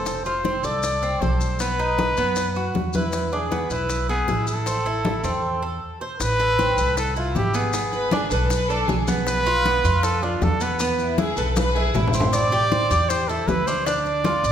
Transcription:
Already playing: upright bass F1, trumpet A4, cuban tres C5
0.06 high bongo, high conga, maracas
0.25 cuban tres F4, trumpet C5, high bongo, high conga, maracas
0.44 cuban tres C4, high bongo, high conga, maracas
0.63 upright bass C2, cuban tres A4, trumpet D5, high bongo, high conga, maracas
0.83 high bongo, high conga, maracas
1.02 cuban tres C4, high conga, maracas
1.21 upright bass B1, cuban tres A4, trumpet C5, high bongo, low bongo, high conga, maracas
1.41 high bongo, high conga, maracas
1.59 cuban tres B3, trumpet B4, high bongo, high conga, maracas
1.79 cuban tres D#4, high bongo, high conga, maracas
1.98 high bongo, high conga, maracas
2.17 upright bass F#2, cuban tres B3, high bongo, high conga, maracas
2.36 high bongo, high conga, maracas
2.55 cuban tres F#4, high conga, maracas
2.74 upright bass E2, high bongo, low bongo, high conga, maracas
2.93 trumpet E4, cuban tres B4, high bongo, high conga, maracas
3.12 high bongo, high conga, maracas
3.32 cuban tres D4, trumpet G#4, high bongo, high conga, maracas
3.51 cuban tres B3, high bongo, high conga, maracas
3.70 upright bass B1, cuban tres E4, trumpet B4, high bongo, high conga, maracas
3.90 high bongo, high conga, maracas
4.09 cuban tres B3, trumpet G#4, high conga, maracas
4.27 upright bass A1, cuban tres E4, high bongo, low bongo, high conga, maracas
4.47 trumpet A4, high bongo, high conga, maracas
4.66 cuban tres C4, high bongo, high conga, maracas
4.86 cuban tres E4, high bongo, high conga, maracas
5.05 high bongo, high conga, maracas
5.23 upright bass E2, cuban tres C4, high bongo, high conga, maracas
5.62 cuban tres A4
6.01 cuban tres C5
6.20 upright bass A1, trumpet B4, high bongo, high conga, maracas
6.40 cuban tres A4, high bongo, high conga, maracas
6.59 cuban tres C4, high bongo, high conga, maracas
6.77 upright bass C2, cuban tres A4, high bongo, high conga, maracas
6.97 trumpet A4, high bongo, high conga, maracas
7.16 cuban tres E4, trumpet F4, high conga, maracas
7.35 upright bass G#1, trumpet G4, high bongo, low bongo, high conga, maracas
7.54 cuban tres B3, trumpet G#4, high bongo, high conga, maracas
7.73 cuban tres B3, high bongo, high conga, maracas
7.93 violin section B4, high bongo, high conga, maracas
8.11 cuban tres D4, violin section G#4, high bongo, high conga, maracas
8.31 upright bass B1, violin section A4, cuban tres B4, high bongo, high conga, maracas
8.49 violin section B4, high bongo, high conga, maracas
8.69 cuban tres D4, violin section A4, high conga, maracas
8.88 upright bass B1, violin section G#4, high bongo, low bongo, high conga, maracas
9.08 cuban tres B3, high bongo, high conga, maracas
9.27 trumpet B4, high bongo, high conga, maracas
9.46 cuban tres F4, high bongo, high conga, maracas
9.65 cuban tres B3, high bongo, high conga, maracas
9.84 upright bass F2, cuban tres F4, high bongo, high conga, maracas
10.03 trumpet A4, high bongo, high conga, maracas
10.23 cuban tres D4, trumpet F4, high conga, maracas
10.41 upright bass E2, trumpet A4, high bongo, low bongo, high conga, maracas
10.61 cuban tres B3, trumpet B4, high bongo, high conga, maracas
10.79 cuban tres B3, high bongo, high conga, maracas
10.99 violin section E4, high bongo, high conga, maracas
11.18 cuban tres E4, violin section G#4, high bongo, high conga, maracas
11.37 upright bass B1, violin section A4, cuban tres B4, high bongo, high conga, maracas
11.56 violin section B4, high bongo, high conga, maracas
11.75 cuban tres E4, violin section G#4, maracas
11.94 upright bass A1, violin section E4, high bongo, low bongo, low conga, maracas
12.08 low conga
12.14 cuban tres C4, high bongo, maracas
12.20 low conga
12.33 trumpet D5, high bongo, high conga, maracas
12.52 cuban tres G4, high bongo, high conga, maracas
12.72 cuban tres C4, high bongo, high conga, maracas
12.90 upright bass E2, cuban tres G4, high bongo, high conga, maracas
13.09 trumpet C5, high bongo, high conga, maracas
13.28 cuban tres E4, trumpet A4, high conga, maracas
13.48 upright bass D2, trumpet B4, high bongo, low bongo, high conga, maracas
13.67 cuban tres D4, trumpet C5, high bongo, high conga, maracas
13.86 cuban tres D4, trumpet D5, high bongo, high conga, maracas
14.06 high bongo, high conga, maracas
14.24 cuban tres F4, high bongo, high conga, maracas
14.43 upright bass A1, cuban tres D5, high bongo, high conga, maracas

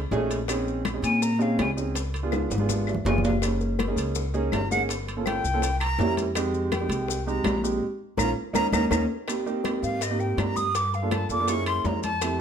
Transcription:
0.11 upright bass A#1, grand piano A3 C#4 D#4 G#4, high bongo, low bongo, high conga, low timbale, maracas
0.30 high bongo, high timbale, maracas
0.48 grand piano C4 C#4 D#4 G#4, high bongo, high conga, high timbale, claves, maracas
0.67 high bongo, high conga, maracas
0.85 high bongo, high conga, high timbale, low timbale, claves, maracas
0.93 grand piano C4 C#4 D#4 G#4
1.02 upright bass A#2, flute G#5, high conga, high timbale, maracas
1.22 flute A#5, high bongo, high conga, maracas
1.39 grand piano C4 C#4 D#4 G#4, flute F5, high conga, maracas
1.59 upright bass C#2, flute G#5, high bongo, low bongo, high conga, high timbale, low timbale, claves, maracas
1.77 grand piano C4 C#4 D#4 G#4, high bongo, maracas
1.95 high bongo, high conga, high timbale, maracas
2.14 high bongo, high conga, high timbale, maracas
2.23 grand piano B3 D4 F4 G#4
2.32 high bongo, high conga, high timbale, claves, maracas
2.50 upright bass G#1, high timbale, maracas
2.58 grand piano B3 D4 F4 G#4, high conga
2.69 high bongo, high conga, low timbale, maracas
2.87 high bongo, low timbale, claves, maracas
2.94 low conga
3.05 upright bass F#1, grand piano B3 D4 F4 G#4, flute G#5, high bongo, low bongo, low conga, low timbale, maracas
3.18 low conga
3.24 flute F5, high bongo, low timbale, maracas
3.30 low conga
3.42 grand piano A#3 C#4 D#4 G#4, high bongo, high conga, high timbale, claves, maracas
3.61 high bongo, high conga, maracas
3.79 high bongo, high conga, high timbale, low timbale, claves, maracas
3.88 grand piano A#3 C#4 D#4 G#4
3.96 upright bass C#2, high timbale, maracas
4.15 high bongo, high conga, maracas
4.34 grand piano A#3 C#4 D#4 G#4, high bongo, high conga, maracas
4.52 upright bass G1, flute A#5, high bongo, low bongo, high conga, high timbale, low timbale, claves, maracas
4.71 grand piano A#3 C#4 D#4 G#4, flute F#5, high bongo, high conga, maracas
4.89 high bongo, high timbale, maracas
5.07 high bongo, high conga, high timbale, maracas
5.17 grand piano A#3 C#4 F4 A4
5.25 flute G5, high bongo, high conga, high timbale, low timbale, claves, maracas
5.44 upright bass C2, high conga, maracas
5.54 grand piano A#3 C#4 F4 A4
5.62 high bongo, high conga, high timbale, maracas
5.79 flute A#5, high bongo, high conga, high timbale, claves, maracas
5.99 upright bass F2, grand piano A#3 C#4 E4 G4, high bongo, low bongo, high conga, low timbale, maracas
6.17 high bongo, high conga, high timbale, maracas
6.35 grand piano G#3 C4 D#4 G4, high bongo, high conga, high timbale, claves, maracas
6.54 high bongo, high conga, maracas
6.72 flute G5, high bongo, high conga, high timbale, low timbale, claves, maracas
6.81 grand piano G#3 C4 D#4 G4
6.89 upright bass C2, high conga, high timbale, maracas
7.08 high bongo, high conga, maracas
7.25 grand piano G#3 C4 D#4 G4, flute A#5, high bongo, high conga, maracas
7.44 upright bass A#1, high bongo, low bongo, high conga, high timbale, low timbale, claves, maracas
7.63 grand piano G#3 C4 D#4 G4, high bongo, maracas
8.17 upright bass A#1, grand piano A#3 C#4 F4, flute A#5, high bongo, high conga, high timbale, claves, maracas
8.53 upright bass D#2, grand piano A#3 C#4 D#4, flute A#5, high bongo, high conga, high timbale, claves, maracas
8.72 upright bass D#2, grand piano A#3 C#4 D#4, flute A#5, high bongo, high conga, high timbale, claves, maracas
8.91 upright bass D#2, grand piano A#3 C#4 D#4, flute A#5, high bongo, high conga, high timbale, claves, maracas
9.28 grand piano A#3 C4 D#4 G4, high bongo, high conga, high timbale, claves, maracas
9.46 grand piano A#3 C4 D#4 G4, high bongo, high conga, maracas
9.64 grand piano A#3 C4 D#4 G4, high bongo, high conga, high timbale, low timbale, claves, maracas
9.82 upright bass G#2, flute F5, high bongo, high conga, maracas
10.01 flute D#5, high bongo, high conga, high timbale, maracas
10.10 grand piano A#3 C4 D#4 G4
10.19 flute G5, high bongo, high conga, maracas
10.37 upright bass G2, flute A#5, high bongo, low bongo, high conga, high timbale, low timbale, claves, maracas
10.56 flute D#6, high conga, maracas
10.75 flute D6, high bongo, high conga, high timbale, maracas
10.93 flute F5, high bongo, high conga, maracas
11.02 grand piano A#3 D4 F4 A4
11.11 flute A5, high bongo, high conga, high timbale, low timbale, claves, maracas
11.29 upright bass F#2, grand piano A#3 D4 F4 A4, flute D6, high bongo, high conga, maracas
11.39 grand piano A#3 D4 F4 A4
11.48 grand piano A#3 C#4 E4 G#4, flute C#6, high bongo, high conga, high timbale, maracas
11.66 flute C6, high bongo, high conga, high timbale, claves, maracas
11.84 upright bass F2, flute A#5, high bongo, low bongo, high conga, low timbale, maracas
12.03 flute A5, high conga, high timbale, maracas
12.21 grand piano A3 C4 E4 G4, high bongo, high conga, high timbale, claves, maracas

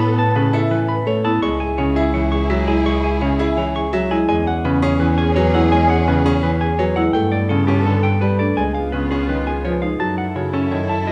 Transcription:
Already playing: double bass A2, string section B3 A4
0.00 grand piano B3, clean electric guitar B5
0.18 marimba B4, clean electric guitar A5
0.35 grand piano C#3, marimba C#4, clean electric guitar B4
0.53 grand piano E4, clean electric guitar A4, marimba E5
0.71 grand piano E3, clean electric guitar B4
0.89 marimba B4, clean electric guitar B5
1.07 grand piano A3, marimba C#5, clean electric guitar C#5
1.25 grand piano B3, marimba E4, clean electric guitar A5
1.42 double bass C#2, grand piano G#3, string section E4 G#4, clean electric guitar C#6
1.60 marimba G#4, clean electric guitar G#5
1.78 grand piano C#3, marimba C#4, clean electric guitar C#5
1.96 grand piano E4, clean electric guitar G#4, marimba E5
2.14 grand piano E3, clean electric guitar C#5
2.32 marimba G#4, clean electric guitar C#6
2.50 grand piano F#3, marimba C#5, clean electric guitar E5
2.68 grand piano G#3, marimba E4, clean electric guitar G#5
2.86 grand piano G#3, clean electric guitar C#6
3.03 marimba G#4, clean electric guitar G#5
3.21 grand piano C#3, marimba C#4, clean electric guitar C#5
3.39 grand piano E4, clean electric guitar G#4, marimba E5
3.57 grand piano E3, clean electric guitar C#5
3.75 marimba G#4, clean electric guitar C#6
3.93 grand piano F#3, marimba C#5, clean electric guitar E5
4.11 grand piano G#3, marimba E4, clean electric guitar G#5
4.28 double bass E2, grand piano G#3, string section C#4 G#4, clean electric guitar G#5
4.47 marimba G#4, clean electric guitar F#5
4.65 grand piano C#3, marimba C#4, clean electric guitar B4
4.82 grand piano C#4, clean electric guitar G#4, marimba C#5
5.00 grand piano E3, clean electric guitar B4
5.18 marimba G#4, clean electric guitar G#5
5.36 grand piano F#3, marimba B4, clean electric guitar C#5
5.54 grand piano G#3, marimba E4, clean electric guitar F#5
5.72 grand piano G#3, clean electric guitar G#5
5.89 marimba G#4, clean electric guitar F#5
6.07 grand piano C#3, marimba C#4, clean electric guitar B4
6.25 grand piano C#4, clean electric guitar G#4, marimba C#5
6.43 grand piano E3, clean electric guitar B4
6.61 marimba G#4, clean electric guitar G#5
6.79 grand piano F#3, marimba B4, clean electric guitar C#5
6.96 grand piano G#3, marimba E4, clean electric guitar F#5
7.13 double bass G2, grand piano A3, string section B3 A4, clean electric guitar G5
7.32 marimba A4, clean electric guitar D5
7.49 grand piano C#3, marimba C#4, clean electric guitar A4
7.67 grand piano C#4, clean electric guitar G4, marimba C#5
7.85 grand piano D3, clean electric guitar A4
8.03 marimba A4, clean electric guitar G5
8.21 grand piano G3, clean electric guitar B4, marimba B4
8.39 grand piano A3, marimba D4, clean electric guitar D5
8.57 double bass C#2, grand piano G#3, string section B3 F4, clean electric guitar G#5
8.74 marimba G#4, clean electric guitar F5
8.92 grand piano C#3, marimba C#4, clean electric guitar B4
9.11 grand piano C#4, clean electric guitar G#4, marimba C#5
9.29 grand piano D#3, clean electric guitar B4
9.47 marimba G#4, clean electric guitar G#5
9.65 grand piano F3, marimba B4, clean electric guitar C#5
9.82 grand piano G#3, marimba D#4, clean electric guitar F5
10.00 double bass F#2, grand piano F#3, marimba D#4, string section E4 A4, clean electric guitar A5
10.18 clean electric guitar F#5
10.35 grand piano C#3, marimba F#4, clean electric guitar C#5
10.53 grand piano C#4, marimba C#4, clean electric guitar A4
10.71 grand piano D#3, clean electric guitar C#5, marimba C#5
10.89 clean electric guitar A5
11.07 marimba F#4, clean electric guitar D#5

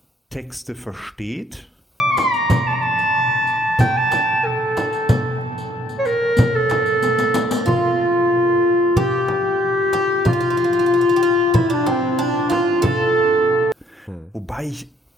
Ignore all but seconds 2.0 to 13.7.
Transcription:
Already playing: clarinet D6
2.11 clarinet C#6
2.17 clarinet A#5, riq, darbuka tek, frame drum
2.34 riq, darbuka ka
2.50 riq, frame drum, darbuka dum
2.67 clarinet A5
2.73 clarinet A#5
2.81 clarinet A5, darbuka ka
2.99 riq, darbuka ka
3.30 darbuka ka
3.47 riq
3.79 clarinet G5, riq, darbuka dum, frame drum
3.97 clarinet A5
4.11 riq, darbuka tek, frame drum
4.28 darbuka ka
4.45 clarinet A4
4.77 riq, darbuka tek, frame drum
4.93 riq, darbuka ka
5.09 riq, darbuka dum, frame drum
5.41 darbuka ka
5.58 riq
5.89 riq, darbuka ka
5.99 clarinet C#5
6.05 clarinet A#4, riq
6.37 riq, frame drum, darbuka dum
6.55 clarinet A4
6.69 riq, darbuka tek, frame drum
6.86 riq, darbuka ka
7.02 riq, darbuka tek
7.18 riq, darbuka ka
7.34 riq, darbuka tek, frame drum
7.51 riq, darbuka ka
7.66 bouzouki F4, clarinet F4, frame drum, darbuka dum
8.00 darbuka ka
8.96 bouzouki G4, clarinet G4, darbuka dum, frame drum
9.28 darbuka tek, frame drum
9.93 bouzouki G4, darbuka tek, frame drum
10.25 bouzouki F4, clarinet F4, frame drum, darbuka dum
10.33 bouzouki F4
10.41 bouzouki F4
10.50 bouzouki F4
10.57 bouzouki F4, darbuka ka
10.64 bouzouki F4
10.73 bouzouki F4
10.79 bouzouki F4
10.86 bouzouki F4
10.94 bouzouki F4
11.01 bouzouki F4
11.09 bouzouki F4
11.16 bouzouki G4
11.23 bouzouki F4
11.54 bouzouki E4, clarinet E4, frame drum, darbuka dum
11.70 bouzouki D4, clarinet D4
11.87 bouzouki C4, darbuka tek, frame drum
11.91 clarinet C4
12.19 bouzouki D4, clarinet D4
12.50 bouzouki F4, clarinet F4, darbuka tek, frame drum
12.82 bouzouki A4, clarinet A4, darbuka dum, frame drum
13.16 darbuka ka

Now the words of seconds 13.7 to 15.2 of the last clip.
Hm. Wobei ich